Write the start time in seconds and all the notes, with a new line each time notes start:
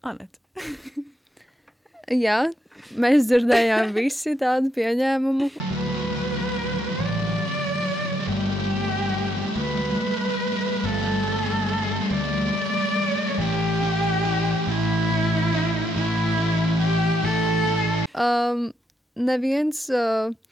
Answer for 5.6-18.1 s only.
Already playing: A4
5.61 D3 F#3
5.70 D2 D3 F#3 B4
5.79 D3 F#3
5.86 D3 F#3
5.94 D3 F#3
6.01 D3 F#3
6.09 D3 F#3
6.17 D3 F#3
6.25 D3 F#3
6.33 D3 F#3
6.41 D3 F#3
6.48 D3 F#3
6.55 D3 F#3
6.63 D3 F#3
6.71 D3 F#3
6.78 D3 F#3
6.88 D3 F#3
6.95 D3 F#3
6.99 A1 D5
7.03 D3 F#3
7.10 D3 F#3
7.18 D3 F#3
7.26 D3 F#3
7.34 D3 F#3
7.41 D3 F#3
7.49 D3 F#3
7.57 D3 F#3
7.65 D3 F#3
7.72 D3 F#3
7.80 D3 F#3
7.89 D3 F#3
7.96 D3 F#3
8.04 D3 F#3
8.11 D3 F#3
8.19 D3 F#3
8.28 G1 G3 A3 G4
8.36 G3 A3
8.43 G3 A3
8.50 G3 A3
8.59 G3 A3
8.65 G3 A3
8.74 G3 A3
8.81 G3 A3
8.89 G3 A3
8.97 G3 A3
9.05 G3 A3
9.12 G3 A3
9.20 G3 A3
9.28 G3 A3
9.36 G3 A3
9.43 G3 A3
9.51 G3 A3
9.56 D2 B4
9.60 G3 A3
9.66 G3 A3
9.74 G3 A3
9.81 G3 A3
9.90 G3 A3
9.97 G3 A3
10.04 G3 A3
10.13 G3 A3
10.20 G3 A3
10.28 G3 A3
10.36 G3 A3
10.43 G3 A3
10.51 G3 A3
10.58 G3 A3
10.66 G3 A3
10.75 G3 A3
10.83 G1 G3 A3 A4
10.91 G3 A3
10.99 G3 A3
11.06 G3 A3
11.14 G3 A3
11.22 G3 A3
11.30 G3 A3
11.37 G3 A3
11.45 G3 A3
11.52 G3 A3
11.61 G3 A3
11.68 G3 A3
11.76 G3 A3
11.84 G3 A3
11.92 G3 A3
12.00 G3 A3
12.07 D2 G3 A3
12.12 A3 D5
12.16 G3
12.23 G3 A3
12.30 G3 A3
12.39 G3 A3
12.47 G3 A3
12.54 G3 A3
12.61 G3 A3
12.70 G3 A3
12.77 G3 A3
12.84 G3 A3
12.92 G3 A3
13.01 G3 A3
13.08 G3 A3
13.17 G3 A3
13.24 G3 A3
13.30 G3 A3
13.38 A1 A2 E3 A3 C#4 E4 G4
13.81 A2 E3 A3 C#4 E4
14.24 A2 E3 A3 C#4 E4
14.67 A1 A2 E3 A3 C#4 E4
15.10 A2 E3 A3 C#4 E4
15.52 A2 E3 A3 C#4 E4
15.95 A1 A2 E3 A3 C#4 E4
16.38 A2 E3 A3 C#4 E4
16.80 A2 E3 A3 C#4 E4 G4
17.23 A1 A2 E3 A3 C#4 E4 A4
17.65 A2 E3 A3 C#4 E4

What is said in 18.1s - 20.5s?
Um, neviens uh,